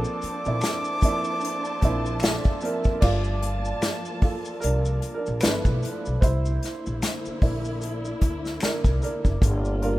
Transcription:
Already playing: F3 A#3 C4 D4 A4 C5 A5 D6
0.04 maracas
0.22 muted upright bass stroke, closed hi-hat, maracas
0.45 A#2 F3 A#3 C4 D4 E4, maracas
0.61 finger snap, snare, closed hi-hat, maracas
0.85 maracas
1.01 F3 A#3 C4 D4 E4, kick, closed hi-hat, maracas
1.24 maracas
1.41 closed hi-hat, maracas
1.65 maracas
1.81 A#1 F3 A#3 C4 D4 E4, kick, closed hi-hat, maracas
2.06 maracas
2.20 A4 E5, finger snap, snare, closed hi-hat, maracas
2.44 kick, maracas
2.61 F3 A#3 C4 D4 A#4, closed hi-hat, maracas
2.84 kick, maracas
3.01 G1 F3 A#3 F4 D5 A5, kick, crash, maracas
3.24 maracas
3.42 closed hi-hat
3.65 maracas
3.82 finger snap, snare, closed hi-hat, maracas
4.05 maracas
4.22 A#3 F4 A4, kick, open hi-hat
4.45 maracas
4.60 C2 D4 A#4, closed hi-hat, maracas
4.85 maracas
5.02 closed hi-hat, maracas
5.14 D4 A#4
5.26 A#1, maracas
5.40 G1 F3 A3 B3 D4 E4 B4, finger snap, snare, closed hi-hat, maracas
5.65 B1, kick, maracas
5.83 closed hi-hat, maracas
6.06 B1, maracas
6.21 C2 D3 A#3 E4 C5, kick, closed hi-hat, maracas
6.45 maracas
6.63 snare, closed hi-hat
6.86 A#1, maracas
7.02 finger snap, snare, closed hi-hat, maracas
7.25 muted upright bass stroke, maracas
7.41 A#1 A#3 D4 E4, kick, open hi-hat
7.65 maracas
7.81 closed hi-hat, maracas
8.05 maracas
8.21 D2, kick, closed hi-hat, maracas
8.45 snare, maracas
8.60 D4 A#4, finger snap, muted upright bass stroke, snare, closed hi-hat, maracas
8.84 C2, kick, maracas
9.02 D4 A#4, closed hi-hat, maracas
9.25 F#1, kick, maracas
9.42 G1 A#2 A#3 F4, kick, closed hi-hat, maracas
9.65 maracas
9.82 G3 A#3 D4 F4 A#4, closed hi-hat

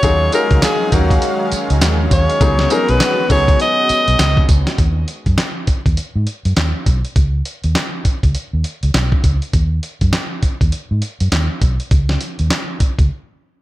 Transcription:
Already playing: C#5
0.03 D#2 D#3 F#3 G#3 C#4 D#4 F4 G#4 F5, kick, closed hi-hat, tambourine
0.32 F#3 C#4 D#4 F4 G#4 A#4, closed hi-hat, tambourine
0.51 C#2, kick, closed hi-hat
0.62 G#4, snare, clap, closed hi-hat, tambourine
0.92 D#2 F#3 C#4 D#4 F#4 A#4 F5, kick, closed hi-hat, tambourine
1.11 kick, closed hi-hat
1.22 closed hi-hat
1.52 muted fingered electric bass stroke, closed hi-hat, tambourine
1.70 C#2, closed hi-hat
1.81 D#2, snare, clap, closed hi-hat, tambourine
2.11 D#2 C#5, kick, closed hi-hat, tambourine
2.30 closed hi-hat
2.41 C#2 F#3 B3 C#4 D#4 F#4 G#4, kick, closed hi-hat, tambourine
2.59 snare
2.70 F#3 B3 C#4 D#4 G#4 A#4, closed hi-hat, tambourine
2.89 B1 B4, closed hi-hat
3.00 snare, clap, closed hi-hat, tambourine
3.30 C#2 F#3 B3 C#4 D#4 G#4 C#5, kick, open hi-hat, tambourine
3.48 kick, closed hi-hat
3.60 D#5, closed hi-hat
3.89 muted fingered electric bass stroke, closed hi-hat, tambourine
4.08 B1, closed hi-hat
4.19 C#2, snare, clap, closed hi-hat, tambourine
4.37 kick
4.49 C#2, kick, closed hi-hat, tambourine
4.67 snare, closed hi-hat
4.78 D#2, kick, closed hi-hat
5.08 closed hi-hat
5.26 F#2, kick, closed hi-hat
5.38 snare, clap, closed hi-hat
5.67 muted fingered electric bass stroke, kick, closed hi-hat
5.86 D#2, kick, closed hi-hat
5.97 muted fingered electric bass stroke, closed hi-hat
6.16 G#2
6.27 closed hi-hat
6.45 F#2, closed hi-hat
6.56 D#2, snare, clap, closed hi-hat
6.86 B1, kick, closed hi-hat
7.05 closed hi-hat
7.16 C#2, kick, closed hi-hat
7.45 closed hi-hat
7.64 D#2, closed hi-hat
7.75 snare, clap, closed hi-hat
8.05 muted fingered electric bass stroke, kick, closed hi-hat
8.23 C#2, kick, closed hi-hat
8.35 muted fingered electric bass stroke, closed hi-hat
8.53 D#2
8.64 closed hi-hat
8.83 C#2, closed hi-hat
8.94 B1, snare, clap, closed hi-hat
9.12 kick
9.24 C#2, kick, closed hi-hat
9.42 closed hi-hat
9.53 D#2, kick, closed hi-hat
9.83 closed hi-hat
10.01 F#2, kick, closed hi-hat
10.13 snare, clap, closed hi-hat
10.43 muted fingered electric bass stroke, kick, closed hi-hat
10.61 D#2, kick, closed hi-hat
10.72 closed hi-hat
10.91 G#2
11.02 closed hi-hat
11.20 F#2, closed hi-hat
11.32 D#2, snare, clap, closed hi-hat
11.62 B1, kick, closed hi-hat
11.80 closed hi-hat
11.91 C#2, kick, closed hi-hat
12.09 snare
12.21 closed hi-hat
12.39 D#2, closed hi-hat
12.50 snare, clap, closed hi-hat
12.80 muted fingered electric bass stroke, kick, closed hi-hat
12.99 C#2, kick, closed hi-hat

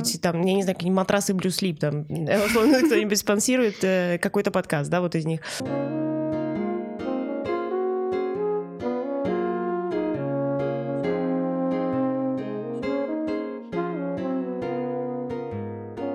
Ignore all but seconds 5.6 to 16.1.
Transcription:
5.65 C#3 A#3 C#4 D#4 F4
5.90 D#4
6.32 A#3 D#4 F4
6.55 G#3 F4
6.99 A#3 D#4 F4
7.05 C4
7.26 C#4
7.45 A#3 C#4 G#4 C5
7.49 F4
7.71 F#4
8.12 C#4 G#4 C5
8.35 F3 G#4
8.80 B3 D4 F4
9.05 C#4
9.25 F#3 A#3 F4 G#4
9.91 A#3 D#4 F4 G#4
10.14 C#3 C#4
10.59 A#3 F4 G#4
10.84 C#4
11.03 F3 C4 D#4 G#4
11.71 C4 D#4 G#4
11.93 C3
12.37 C4 D#4 G#4
12.42 G#3
12.64 A#3
12.82 A#3 C#4 G#4 C5
13.08 D#4
13.27 C#4 G#4 C5
13.72 F3 C#4 F4 G#4 C5
13.98 C#4
14.17 F#3 C4 E4
14.43 B3
14.62 C#3 B3 F4 A#4
15.30 B3 F4 A#4
15.51 G#2
15.97 B3 C#4 F4 A#4

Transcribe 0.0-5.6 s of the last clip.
Ведь там, я не знаю, какие матрасы Блюслип, там, условно, кто-нибудь спонсирует э, какой-то подкаст, да, вот из них,